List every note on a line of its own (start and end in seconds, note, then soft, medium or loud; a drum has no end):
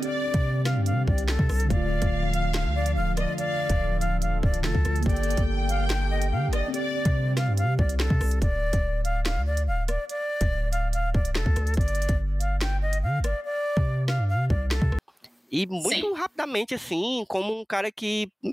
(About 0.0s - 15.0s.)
0.00 5.02 D3 medium
0.00 1.69 G3 medium
0.00 1.64 C4 medium
0.00 1.69 C4 medium
0.00 1.69 G4 medium
0.00 1.67 G4 medium
0.00 0.62 D5 loud
0.00 0.42 D5 loud
0.00 closed hi-hat medium
0.08 1.70 D5 medium
0.34 0.78 C3 loud
0.34 kick loud
0.34 closed hi-hat medium
0.65 0.81 F5 medium
0.65 cross-stick loud
0.65 snare medium
0.65 closed hi-hat medium
0.76 0.93 G2 loud
0.86 1.02 F5 medium
0.86 closed hi-hat medium
0.92 1.07 C3 loud
1.07 1.38 C2 loud
1.07 1.23 D5 medium
1.07 kick medium
1.18 closed hi-hat medium
1.28 1.68 A4 medium
1.28 snare loud
1.28 clap loud
1.39 1.49 C3 loud
1.39 kick medium
1.49 1.69 C2 loud
1.49 cross-stick loud
1.49 open hi-hat medium
1.60 closed hi-hat medium
1.65 4.57 D3 medium
1.70 2.01 D1 loud
1.70 5.03 F3 medium
1.70 4.60 A3 medium
1.70 5.03 F4 medium
1.70 6.70 A4 medium
1.70 2.29 D5 loud
1.70 3.13 F5 loud
1.70 kick loud
1.70 closed hi-hat medium
1.76 4.63 F4 medium
2.02 2.66 D1 loud
2.02 kick loud
2.02 closed hi-hat medium
2.33 2.49 F5 medium
2.33 closed hi-hat medium
2.54 2.70 F5 medium
2.54 snare loud
2.54 clap loud
2.54 closed hi-hat medium
2.65 2.98 D2 loud
2.75 2.91 D5 medium
2.86 closed hi-hat medium
2.96 3.26 D1 loud
2.96 3.12 F5 medium
3.17 3.33 D5 medium
3.17 3.37 D#5 medium
3.17 cross-stick loud
3.17 closed hi-hat medium
3.38 3.97 D5 loud
3.38 3.78 F5 loud
3.38 closed hi-hat medium
3.70 4.24 D1 loud
3.70 kick loud
3.70 closed hi-hat medium
4.01 4.17 F5 medium
4.01 closed hi-hat medium
4.22 4.34 D#1 loud
4.22 4.38 F5 medium
4.22 closed hi-hat medium
4.33 4.43 D1 loud
4.43 4.66 C1 loud
4.43 4.59 D5 medium
4.43 kick medium
4.54 closed hi-hat medium
4.61 4.74 F1 loud
4.61 5.05 D3 medium
4.61 5.06 A3 soft
4.61 5.03 A4 medium
4.61 snare loud
4.61 clap loud
4.67 5.07 F4 medium
4.75 4.85 D2 loud
4.75 kick medium
4.85 5.05 D2 loud
4.85 cross-stick loud
4.85 closed hi-hat medium
4.96 closed hi-hat soft
5.00 6.68 A#3 medium
5.00 closed hi-hat soft
5.06 5.36 G1 loud
5.06 8.38 D3 medium
5.06 6.72 A#3 medium
5.06 6.70 G4 medium
5.06 8.38 G4 medium
5.06 5.42 D5 loud
5.06 6.49 G5 loud
5.06 kick loud
5.06 closed hi-hat medium
5.12 6.73 A4 medium
5.16 closed hi-hat medium
5.23 closed hi-hat medium
5.30 closed hi-hat medium
5.37 6.33 G1 loud
5.37 kick loud
5.37 closed hi-hat medium
5.69 5.85 F5 medium
5.69 closed hi-hat medium
5.90 6.06 G5 medium
5.90 snare loud
5.90 clap loud
5.90 closed hi-hat medium
6.11 6.27 D#5 medium
6.22 closed hi-hat medium
6.32 6.49 D3 loud
6.32 6.48 F5 medium
6.48 6.63 G1 loud
6.53 6.69 D5 medium
6.53 6.73 D#5 medium
6.53 cross-stick loud
6.53 closed hi-hat medium
6.68 8.35 C4 medium
6.74 8.40 G3 medium
6.74 8.40 C4 medium
6.74 8.38 G4 medium
6.74 7.33 D5 loud
6.74 7.14 D5 loud
6.74 closed hi-hat medium
6.79 8.41 D5 medium
7.05 7.49 C3 loud
7.05 kick loud
7.05 closed hi-hat medium
7.37 7.53 F5 medium
7.37 cross-stick loud
7.37 snare medium
7.37 closed hi-hat medium
7.47 7.65 G2 loud
7.57 7.74 F5 medium
7.57 closed hi-hat medium
7.63 7.78 C3 loud
7.78 8.09 C2 loud
7.78 7.95 D5 medium
7.78 kick loud
7.89 closed hi-hat medium
8.00 8.39 A4 medium
8.00 snare loud
8.00 clap loud
8.10 8.20 C3 loud
8.10 kick medium
8.21 8.41 C2 loud
8.21 cross-stick loud
8.21 open hi-hat medium
8.31 closed hi-hat medium
8.42 8.72 D1 loud
8.42 9.01 D5 loud
8.42 kick loud
8.42 closed hi-hat medium
8.73 9.38 D1 loud
8.73 kick loud
8.73 closed hi-hat medium
9.04 9.21 F5 medium
9.04 closed hi-hat medium
9.25 9.42 F5 medium
9.25 snare loud
9.25 clap medium
9.25 closed hi-hat medium
9.36 9.69 D2 loud
9.47 9.63 D5 medium
9.57 closed hi-hat medium
9.68 9.97 D1 loud
9.68 9.84 F5 medium
9.88 10.04 D5 medium
9.88 cross-stick loud
9.88 closed hi-hat medium
10.09 10.69 D5 loud
10.09 closed hi-hat medium
10.41 10.95 D1 loud
10.41 kick loud
10.41 closed hi-hat medium
10.72 10.88 F5 medium
10.72 closed hi-hat medium
10.93 11.05 D#1 loud
10.93 11.10 F5 medium
10.93 closed hi-hat medium
11.04 11.14 D1 loud
11.14 11.37 C1 loud
11.14 11.30 D5 medium
11.14 kick medium
11.25 closed hi-hat medium
11.35 11.45 F1 loud
11.35 11.75 A4 medium
11.35 snare loud
11.35 clap medium
11.46 11.56 D2 loud
11.46 kick medium
11.56 11.76 D2 loud
11.56 cross-stick loud
11.56 closed hi-hat medium
11.67 closed hi-hat soft
11.74 12.08 G1 loud
11.74 12.15 D5 loud
11.74 kick loud
11.74 closed hi-hat soft
11.81 closed hi-hat medium
11.88 closed hi-hat medium
11.95 closed hi-hat medium
12.02 closed hi-hat medium
12.09 13.05 G1 loud
12.09 kick loud
12.09 closed hi-hat medium
12.40 12.56 F5 medium
12.40 closed hi-hat medium
12.61 12.77 G5 medium
12.61 snare loud
12.61 clap loud
12.61 closed hi-hat medium
12.82 12.98 D#5 medium
12.93 closed hi-hat medium
13.03 13.21 D3 loud
13.03 13.19 F5 medium
13.19 13.34 G1 loud
13.24 13.40 D5 medium
13.24 cross-stick loud
13.24 closed hi-hat medium
13.45 14.04 D5 loud
13.77 14.20 C3 loud
13.77 kick loud
14.08 14.24 F5 medium
14.08 cross-stick medium
14.08 snare medium
14.19 14.36 G2 loud
14.29 14.45 F5 medium
14.34 14.49 C3 loud
14.50 14.80 C2 loud
14.50 14.66 D5 medium
14.50 kick medium
14.71 14.99 A4 medium
14.71 snare loud
14.71 clap medium
14.82 14.91 C3 loud
14.82 kick medium
14.92 14.99 C2 loud
14.92 cross-stick loud